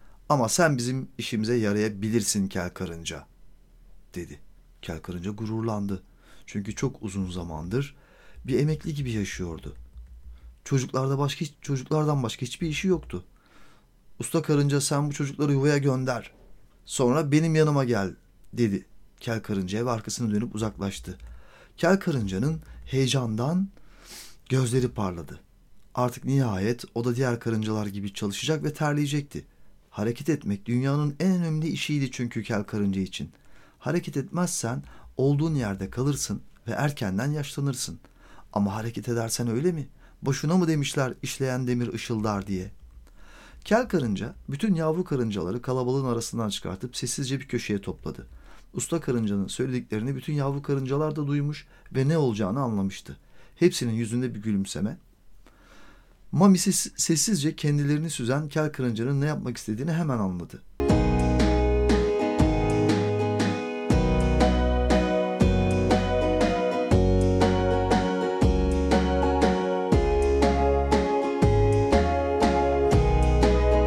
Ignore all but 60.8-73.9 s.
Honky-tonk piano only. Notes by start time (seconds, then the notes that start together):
64.40 B4 D#5 F#5
64.91 B4 D#5 F#5
65.90 B4 D#5 F#5
66.40 B4 D#5 F5
67.41 A#4 C#5 F#5
67.90 A#4 C#5 F#5
68.92 A#4 C#5 F#5
69.23 G#5
69.43 A#4 C#5 F#5
70.42 G#4 C#5 F5
70.92 G#4 C#5 G#5
71.92 G#4 C#5 F5
72.41 G#4 C#5 F5 G#5
72.72 F5
73.43 G#4 B4 D#5